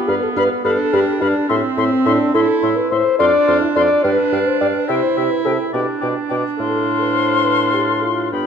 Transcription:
0.00 0.64 B3 medium
0.00 0.10 G4 loud
0.08 0.21 G2 medium
0.08 0.23 B4 loud
0.08 0.21 F5 medium
0.08 0.15 B5 medium
0.23 0.29 A4 loud
0.36 0.49 G2 medium
0.36 0.49 B4 loud
0.36 0.49 F5 medium
0.36 0.43 B5 medium
0.65 0.78 G2 medium
0.65 1.51 D4 medium
0.65 0.95 A4 loud
0.65 0.78 F5 medium
0.65 0.71 B5 medium
0.93 1.06 G2 medium
0.93 1.23 G4 loud
0.93 1.06 F5 medium
0.93 1.00 B5 medium
1.21 1.34 G2 medium
1.21 1.49 D4 loud
1.21 1.34 F5 medium
1.21 1.28 B5 medium
1.49 1.62 A2 medium
1.49 2.34 C4 loud
1.49 1.62 E4 loud
1.49 1.62 E5 medium
1.49 1.56 C6 medium
1.77 1.90 A2 medium
1.77 2.08 C4 medium
1.77 1.90 E5 medium
1.77 1.84 C6 medium
2.05 2.18 A2 medium
2.05 2.33 D4 loud
2.05 2.18 E5 medium
2.05 2.12 C6 medium
2.34 2.47 A2 medium
2.34 2.91 E4 loud
2.34 2.79 A4 loud
2.34 2.47 E5 medium
2.34 2.41 C6 medium
2.63 2.75 A2 medium
2.63 2.76 E5 medium
2.63 2.69 C6 medium
2.77 2.92 B4 loud
2.91 3.04 A2 medium
2.91 3.19 C5 loud
2.91 3.04 E5 medium
2.91 2.97 C6 medium
3.19 3.32 F2 medium
3.19 4.00 D4 loud
3.19 3.61 D5 loud
3.19 3.32 F5 medium
3.19 3.26 C6 medium
3.48 3.61 F2 medium
3.48 3.60 F5 medium
3.48 3.54 C6 medium
3.62 3.68 E4 loud
3.76 3.89 F2 medium
3.76 4.05 D5 loud
3.76 3.89 F5 medium
3.76 3.82 C6 medium
4.04 4.17 G2 medium
4.04 4.90 D4 loud
4.04 4.49 B4 loud
4.04 4.17 F5 medium
4.04 4.11 G5 medium
4.32 4.45 G2 medium
4.32 4.45 F5 medium
4.32 4.39 G5 medium
4.47 4.60 C5 loud
4.60 4.74 G2 medium
4.60 4.67 D5 loud
4.60 4.73 F5 medium
4.60 4.67 G5 medium
4.74 4.88 B4 loud
4.88 5.02 C3 medium
4.88 5.73 E4 loud
4.88 5.32 C5 loud
4.88 5.01 E5 medium
4.88 4.95 G5 medium
5.16 5.30 C3 medium
5.16 5.29 E5 medium
5.16 5.23 G5 medium
5.31 5.44 B4 loud
5.45 5.58 C3 medium
5.45 5.58 A4 loud
5.45 5.57 E5 medium
5.45 5.52 G5 medium
5.73 5.87 B2 medium
5.73 8.28 D4 medium
5.73 6.01 G4 medium
5.73 5.86 D5 medium
5.73 5.80 G5 medium
6.01 6.15 B2 medium
6.01 6.14 D5 medium
6.01 6.08 G5 medium
6.29 6.44 B2 medium
6.29 6.43 D5 medium
6.29 6.36 G5 medium
6.58 8.29 A2 medium
6.58 6.98 A4 loud
6.58 8.29 F5 medium
6.58 8.28 C6 medium
7.02 7.17 B4 medium
7.15 7.46 C5 loud
7.45 7.73 B4 loud
7.74 7.80 G4 medium
7.88 8.04 A4 medium
8.03 8.31 F4 medium
8.32 8.46 G2 medium
8.32 8.46 B3 medium
8.32 8.46 D4 medium
8.32 8.46 G5 medium
8.32 8.46 B5 medium

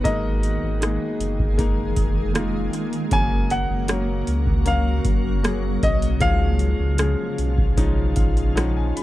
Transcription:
0.00 3.07 D#3 medium
0.00 0.78 G#3 medium
0.00 3.08 G#3 medium
0.00 6.16 A#3 medium
0.00 0.78 A#3 medium
0.00 0.78 A#4 medium
0.04 0.59 G#1 medium
0.04 0.78 D#4 medium
0.04 3.09 G#4 medium
0.04 1.54 D#5 medium
0.04 kick medium
0.04 closed hi-hat medium
0.43 closed hi-hat soft
0.62 0.98 G#1 medium
0.81 1.54 G#3 medium
0.81 1.54 A#3 medium
0.81 1.54 D#4 medium
0.81 1.55 G#4 medium
0.81 cross-stick medium
0.81 closed hi-hat medium
1.19 1.93 F#1 medium
1.19 closed hi-hat soft
1.40 kick medium
1.58 2.31 G#3 medium
1.58 2.31 A#3 medium
1.58 2.31 D#4 medium
1.58 2.31 A#4 medium
1.58 kick medium
1.58 closed hi-hat medium
1.96 2.70 F1 medium
1.96 kick medium
1.96 closed hi-hat medium
2.34 3.07 G#3 medium
2.34 3.08 A#3 medium
2.34 3.08 D#4 medium
2.34 3.08 F4 medium
2.34 cross-stick loud
2.34 closed hi-hat medium
2.73 cross-stick soft
2.73 closed hi-hat medium
2.93 closed hi-hat soft
3.10 3.66 F#1 loud
3.10 9.03 C#3 medium
3.10 4.24 C#3 soft
3.10 6.17 F#3 medium
3.10 3.85 F#3 medium
3.10 3.85 A#3 medium
3.10 3.85 C#4 medium
3.10 6.17 F#4 medium
3.10 3.85 A#4 medium
3.10 3.52 G#5 loud
3.10 kick medium
3.10 closed hi-hat medium
3.50 4.70 F#5 medium
3.50 closed hi-hat medium
3.70 4.23 F#1 medium
3.88 4.62 F#3 medium
3.88 4.62 A#3 medium
3.88 4.62 C#4 medium
3.88 4.62 A#4 medium
3.88 cross-stick medium
3.88 closed hi-hat medium
4.27 5.01 C#2 medium
4.27 closed hi-hat medium
4.47 kick medium
4.65 5.39 F#3 medium
4.65 5.39 A#3 medium
4.65 5.39 C#4 medium
4.65 5.39 A#4 medium
4.65 5.40 F5 medium
4.65 closed hi-hat medium
5.05 5.78 F#1 medium
5.05 kick medium
5.05 closed hi-hat medium
5.43 6.17 F#3 medium
5.43 6.17 A#3 soft
5.43 6.17 C#4 medium
5.43 6.17 G#4 medium
5.43 cross-stick loud
5.43 closed hi-hat medium
5.82 6.22 B1 medium
5.82 6.19 D#5 medium
5.82 kick medium
5.82 cross-stick soft
5.82 closed hi-hat medium
6.02 closed hi-hat soft
6.19 6.75 C#2 loud
6.19 7.34 G#2 medium
6.19 9.03 F3 medium
6.19 6.95 F3 medium
6.19 9.03 G#3 medium
6.19 6.94 G#3 medium
6.19 6.95 C#4 medium
6.19 9.03 F4 medium
6.19 6.95 G#4 medium
6.19 8.53 F5 loud
6.19 kick medium
6.19 closed hi-hat medium
6.59 closed hi-hat medium
6.79 7.16 C#2 medium
6.98 7.74 F3 medium
6.98 7.74 G#3 medium
6.98 7.74 C#4 medium
6.98 7.74 G#4 medium
6.98 cross-stick medium
6.98 closed hi-hat medium
7.38 8.13 B1 medium
7.38 closed hi-hat medium
7.58 kick medium
7.77 8.53 F3 medium
7.77 8.53 G#3 medium
7.77 8.53 C#4 medium
7.77 8.53 D#4 medium
7.77 kick medium
7.77 closed hi-hat medium
8.16 8.93 A#1 medium
8.16 8.54 F5 medium
8.16 kick medium
8.16 closed hi-hat medium
8.37 closed hi-hat soft
8.55 9.03 F3 medium
8.55 9.03 G#3 medium
8.55 9.03 C#4 medium
8.55 9.03 D#4 medium
8.55 8.75 F#5 medium
8.55 cross-stick loud
8.55 closed hi-hat medium
8.76 8.95 G#5 medium
8.96 9.03 B5 medium
8.96 closed hi-hat medium

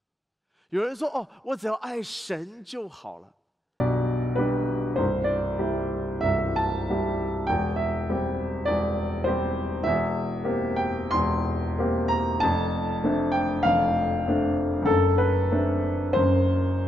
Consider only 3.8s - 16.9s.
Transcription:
3.80 5.01 B1 soft
3.80 5.01 B2 soft
3.80 4.38 G3 soft
3.80 4.38 D4 soft
3.80 4.39 G4 soft
3.80 4.36 D5 medium
3.80 5.02 E5 medium
3.80 5.02 G5 soft
4.35 4.95 G3 soft
4.35 4.95 D4 soft
4.35 4.95 G4 soft
4.35 4.98 B4 medium
4.96 6.18 C1 soft
4.96 6.18 C2 soft
4.96 5.27 C5 medium
5.24 6.20 D5 soft
5.59 6.18 G3 soft
5.59 6.19 E4 soft
5.59 6.19 G4 soft
6.21 7.46 C1 soft
6.21 7.46 C2 soft
6.21 6.56 E5 medium
6.56 7.49 A5 medium
6.90 7.46 G3 soft
6.90 7.46 E4 soft
6.90 7.46 G4 soft
7.47 8.62 E1 soft
7.47 8.62 E2 soft
7.47 7.78 G5 medium
7.76 8.64 E5 medium
8.09 8.63 G3 soft
8.09 8.63 C4 soft
8.09 8.63 G4 soft
8.65 9.82 E1 soft
8.65 9.83 E2 soft
8.65 9.26 D5 medium
9.24 9.82 G3 soft
9.24 9.82 C4 soft
9.24 9.82 G4 soft
9.24 9.84 C5 medium
9.83 11.10 E1 soft
9.83 11.12 E2 soft
9.83 10.78 E5 medium
10.44 11.10 A#3 soft
10.44 11.11 C4 soft
10.44 11.11 G4 soft
10.76 11.14 G5 medium
11.11 12.38 E1 soft
11.11 12.38 E2 soft
11.11 12.09 C6 medium
11.78 12.38 A#3 soft
11.78 12.38 C4 soft
11.78 12.38 G4 soft
12.08 12.41 A#5 medium
12.40 13.61 F1 soft
12.40 13.61 F2 soft
12.40 13.33 A5 medium
13.04 13.60 A3 soft
13.04 13.60 C4 soft
13.04 13.60 D4 soft
13.32 13.63 G5 medium
13.63 14.85 F1 soft
13.63 14.85 F2 soft
13.63 14.56 F5 medium
14.27 14.85 A3 soft
14.27 14.85 C4 soft
14.27 14.85 D4 soft
14.82 16.11 F#1 soft
14.82 16.10 F#2 soft
14.82 15.19 A4 medium
15.18 16.16 B4 medium
15.51 16.13 A3 soft
15.51 16.13 C4 soft
15.51 16.13 D4 soft
16.13 16.87 F#1 soft
16.13 16.87 F#2 soft
16.13 16.87 C5 medium

